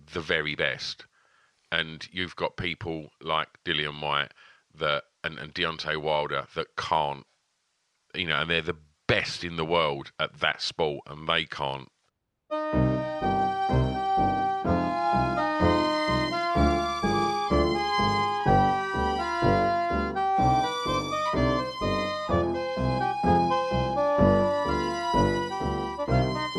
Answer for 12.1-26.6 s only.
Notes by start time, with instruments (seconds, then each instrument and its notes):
12.51 bandoneon D#4 D#5
12.72 grand piano C2 C3 D#3 G3 D#4, double bass C2, violin section G5
13.21 double bass G1, grand piano G1 G2 C3 D#3 G3 D#4, bandoneon G4 G5
13.69 grand piano C2 C3 D#3 G3 D#4, double bass C2, bandoneon C5 C6
13.94 bandoneon G4 G5
14.17 grand piano G1 G2 C3 D#3 G3 D#4, double bass G1
14.64 grand piano F2 C3 F3 G#3 D#4, double bass F2, bandoneon F4 F5, violin section G#5
15.12 grand piano C2 C3 F3 G#3 D#4, double bass C2
15.37 bandoneon D#4 D#5
15.60 grand piano F2 C3 F3 G#3 D#4, double bass F2, violin section C6
16.08 grand piano C2 C3 F3 G#3 D#4, double bass C2
16.32 bandoneon F4 F5
16.55 grand piano D2 D3 F3 G#3 F4, double bass D2, violin section D6
17.03 grand piano G#1 G#2 D3 F3 G#3 F4, double bass G#1, bandoneon G#4 G#5
17.50 double bass D2, grand piano D2 D3 F3 G#3 F4, bandoneon D5 D6, violin section C6
17.74 bandoneon G#4 G#5
17.98 grand piano G#1 G#2 D3 F3 G#3 F4, double bass G#1
18.45 grand piano G1 G2 D3 G3 B3 G4, double bass G1, bandoneon G4 G5, violin section B5
18.94 grand piano D2 D3 G3 B3 G4, double bass D2
19.19 bandoneon F4 F5
19.42 grand piano G1 G2 D3 G3 B3 G4, double bass G1
19.90 grand piano D2 D3 G3 B3 G4, double bass D2
20.16 bandoneon G4 G5
20.38 grand piano C2 C3 D3 G3 C4 D#4, double bass C2, violin section D6
20.63 bandoneon B4 B5
20.85 grand piano G1 G2 D3 G3 C4 D#4, double bass G1, bandoneon C5 C6
21.11 bandoneon D#5 D#6
21.27 violin section B5
21.33 grand piano C2 C3 D3 G3 C4 D#4, double bass C2, bandoneon D5 D6, violin section C6
21.58 bandoneon C5 C6
21.81 grand piano G1 G2 D3 G3 C4 D#4, double bass G1, bandoneon D#5 D#6
22.29 grand piano F2 C3 F3 G#3 F4, double bass F2, bandoneon D5 D6, violin section G#5
22.54 bandoneon C5 C6
22.76 grand piano C2 C3 F3 G#3 F4, double bass C2
23.00 bandoneon G4 G5
23.23 grand piano F2 C3 F3 G#3 F4, double bass F2, bandoneon G#4 G#5
23.50 bandoneon C5 C6
23.71 grand piano C2 C3 F3 G#3 F4, double bass C2
23.96 bandoneon D4 D5
24.17 grand piano G1 G2 D3 G3 B3 F4, double bass G1, violin section B5
24.65 grand piano D2 D3 G3 B3 F4, double bass D2, bandoneon F4 F5
25.13 grand piano G1 G2 D3 G3 B3 F4, double bass G1, bandoneon B4 B5
25.51 bandoneon G4 G5
25.60 grand piano D2 D3 G3 B3 F4, double bass D2
25.98 bandoneon D4 D5
26.07 grand piano C2 C3 D#3 G3 C4 G4, double bass C2, bandoneon F5, violin section C6
26.12 bandoneon F4
26.35 bandoneon D#4 D#5
26.55 grand piano G1 G2 D#3 G3 C4 G4